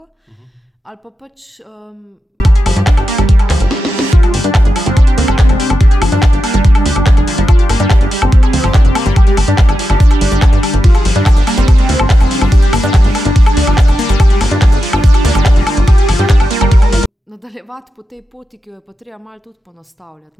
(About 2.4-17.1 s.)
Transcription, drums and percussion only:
2.45 kick, closed hi-hat, high woodblock
2.55 closed hi-hat
2.66 open hi-hat, high woodblock
2.76 closed hi-hat
2.87 kick, clap, closed hi-hat
2.97 closed hi-hat, high woodblock
3.08 open hi-hat
3.18 closed hi-hat, high woodblock
3.29 kick, closed hi-hat
3.39 closed hi-hat, high woodblock
3.50 clap, open hi-hat
3.60 closed hi-hat
3.71 snare
3.85 snare
3.99 snare
4.13 kick, closed hi-hat
4.23 closed hi-hat, high woodblock
4.34 open hi-hat
4.44 closed hi-hat
4.55 kick, clap, closed hi-hat, high woodblock
4.65 closed hi-hat
4.76 open hi-hat, high woodblock
4.86 closed hi-hat
4.97 kick, closed hi-hat, high woodblock
5.07 closed hi-hat
5.18 open hi-hat
5.28 closed hi-hat, high woodblock
5.39 kick, clap, closed hi-hat
5.49 closed hi-hat, high woodblock
5.60 open hi-hat
5.70 closed hi-hat, high woodblock
5.81 kick, closed hi-hat
5.91 closed hi-hat
6.02 open hi-hat, high woodblock
6.12 closed hi-hat
6.23 kick, clap, closed hi-hat, high woodblock
6.33 closed hi-hat
6.44 open hi-hat, high woodblock
6.54 closed hi-hat
6.65 kick, closed hi-hat
6.75 closed hi-hat, high woodblock
6.86 open hi-hat
6.96 closed hi-hat, high woodblock
7.06 kick, clap, closed hi-hat
7.17 closed hi-hat, high woodblock
7.27 open hi-hat
7.38 closed hi-hat
7.48 kick, closed hi-hat, high woodblock
7.59 closed hi-hat
7.69 open hi-hat, high woodblock
7.80 closed hi-hat
7.90 kick, clap, closed hi-hat, high woodblock
8.01 closed hi-hat
8.11 open hi-hat
8.22 closed hi-hat, high woodblock
8.32 kick, closed hi-hat
8.43 closed hi-hat, high woodblock
8.53 open hi-hat
8.64 high woodblock
8.74 kick, clap, closed hi-hat
8.85 closed hi-hat
8.95 open hi-hat, high woodblock
9.06 closed hi-hat
9.16 kick, closed hi-hat, high woodblock
9.27 closed hi-hat
9.37 open hi-hat, high woodblock
9.48 closed hi-hat
9.58 kick, clap, closed hi-hat
9.69 closed hi-hat, high woodblock
9.79 open hi-hat
9.90 closed hi-hat, high woodblock
10.00 kick, closed hi-hat
10.11 closed hi-hat, high woodblock
10.21 open hi-hat
10.32 closed hi-hat
10.42 kick, clap, closed hi-hat, high woodblock
10.53 closed hi-hat
10.63 open hi-hat, high woodblock
10.74 closed hi-hat
10.84 kick, closed hi-hat, ride
10.95 closed hi-hat, high woodblock
11.05 open hi-hat
11.16 closed hi-hat
11.26 kick, clap, closed hi-hat, ride, high woodblock
11.37 closed hi-hat
11.47 open hi-hat, high woodblock
11.58 closed hi-hat
11.68 kick, closed hi-hat, ride, high woodblock
11.79 closed hi-hat
11.89 open hi-hat
12.00 closed hi-hat, high woodblock
12.10 kick, clap, closed hi-hat, ride
12.20 closed hi-hat, high woodblock
12.31 open hi-hat
12.41 closed hi-hat, high woodblock
12.52 kick, closed hi-hat, ride
12.62 closed hi-hat
12.73 open hi-hat, high woodblock
12.83 closed hi-hat
12.94 kick, clap, closed hi-hat, ride, high woodblock
13.04 closed hi-hat
13.15 open hi-hat, high woodblock
13.25 closed hi-hat
13.36 kick, closed hi-hat, ride
13.46 closed hi-hat, high woodblock
13.57 open hi-hat
13.67 closed hi-hat, high woodblock
13.78 kick, clap, closed hi-hat, ride
13.88 closed hi-hat, high woodblock
13.99 open hi-hat
14.09 closed hi-hat
14.20 kick, closed hi-hat, ride, high woodblock
14.30 closed hi-hat
14.41 open hi-hat, high woodblock
14.51 closed hi-hat
14.62 kick, clap, closed hi-hat, ride, high woodblock
14.72 closed hi-hat
14.83 open hi-hat
14.93 closed hi-hat, high woodblock
15.04 kick, closed hi-hat, ride
15.14 closed hi-hat, high woodblock
15.25 open hi-hat
15.35 closed hi-hat, high woodblock
15.46 kick, clap, closed hi-hat, ride
15.56 closed hi-hat
15.67 open hi-hat, high woodblock
15.77 closed hi-hat
15.88 kick, closed hi-hat, ride, high woodblock
15.98 closed hi-hat
16.09 open hi-hat, high woodblock
16.19 closed hi-hat
16.30 kick, clap, closed hi-hat, ride
16.40 closed hi-hat, high woodblock
16.51 open hi-hat
16.61 closed hi-hat, high woodblock
16.71 kick, closed hi-hat, ride
16.82 closed hi-hat, high woodblock
16.92 open hi-hat

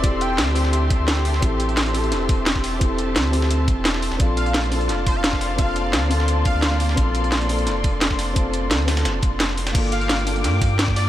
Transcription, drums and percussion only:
0.04 kick, closed hi-hat
0.21 closed hi-hat
0.38 snare, closed hi-hat
0.55 closed hi-hat, open hi-hat
0.65 snare
0.73 closed hi-hat
0.90 kick, closed hi-hat
1.08 snare, closed hi-hat
1.17 snare
1.25 closed hi-hat, open hi-hat
1.34 snare
1.42 kick, closed hi-hat
1.60 closed hi-hat
1.69 closed hi-hat
1.77 snare, closed hi-hat
1.86 closed hi-hat
1.94 closed hi-hat, open hi-hat
2.04 closed hi-hat
2.12 snare, closed hi-hat
2.29 kick, closed hi-hat, open hi-hat
2.46 snare, closed hi-hat
2.56 kick, snare
2.64 snare, closed hi-hat, open hi-hat
2.81 kick, closed hi-hat
2.98 closed hi-hat
3.16 snare, closed hi-hat
3.33 closed hi-hat, open hi-hat
3.42 snare
3.50 closed hi-hat
3.68 kick, closed hi-hat
3.85 snare, closed hi-hat
3.94 snare
4.02 closed hi-hat, open hi-hat
4.12 snare
4.20 kick, closed hi-hat
4.37 closed hi-hat
4.46 closed hi-hat
4.54 snare, closed hi-hat
4.64 closed hi-hat
4.72 closed hi-hat, open hi-hat
4.81 closed hi-hat
4.89 snare, closed hi-hat
5.06 kick, closed hi-hat, open hi-hat
5.24 snare, closed hi-hat
5.33 kick, snare
5.41 snare, closed hi-hat, open hi-hat
5.58 kick, closed hi-hat
5.76 closed hi-hat
5.93 snare, closed hi-hat
6.11 closed hi-hat, open hi-hat
6.20 snare
6.28 closed hi-hat
6.45 kick, closed hi-hat
6.62 snare, closed hi-hat
6.72 snare
6.80 closed hi-hat, open hi-hat
6.89 snare
6.97 kick, closed hi-hat
7.15 closed hi-hat
7.24 closed hi-hat
7.32 snare, closed hi-hat
7.41 closed hi-hat
7.49 closed hi-hat, open hi-hat
7.59 closed hi-hat
7.67 snare, closed hi-hat
7.84 kick, closed hi-hat, open hi-hat
8.01 snare, closed hi-hat
8.10 kick, snare
8.19 snare, closed hi-hat, open hi-hat
8.36 kick, closed hi-hat
8.53 closed hi-hat
8.71 snare, closed hi-hat
8.88 snare, closed hi-hat, open hi-hat
8.97 snare, closed hi-hat
9.05 snare, closed hi-hat
9.23 kick, closed hi-hat
9.40 snare, closed hi-hat
9.49 snare
9.57 closed hi-hat, open hi-hat
9.67 snare, closed hi-hat
9.75 kick, closed hi-hat, crash, ride
9.92 closed hi-hat, ride
10.01 closed hi-hat
10.09 snare, closed hi-hat, ride
10.19 closed hi-hat
10.27 closed hi-hat, open hi-hat, ride
10.36 closed hi-hat
10.44 snare, closed hi-hat, ride
10.62 kick, closed hi-hat, open hi-hat, ride
10.79 snare, closed hi-hat, ride
10.88 kick, snare
10.96 snare, closed hi-hat, open hi-hat, ride

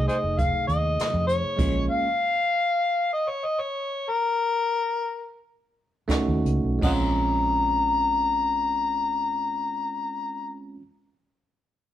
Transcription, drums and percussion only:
0.09 closed hi-hat
0.39 kick, closed hi-hat
0.69 closed hi-hat
0.99 snare, closed hi-hat
1.29 closed hi-hat
1.59 kick, closed hi-hat, crash
6.09 kick, snare, closed hi-hat
6.46 closed hi-hat
6.82 kick, crash

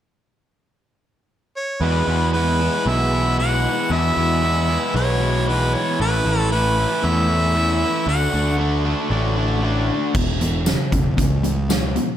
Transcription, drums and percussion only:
10.15 kick, crash
10.41 closed hi-hat
10.66 snare, closed hi-hat, tambourine
10.92 kick, closed hi-hat
11.18 kick, closed hi-hat
11.44 closed hi-hat
11.70 snare, closed hi-hat, tambourine
11.96 closed hi-hat

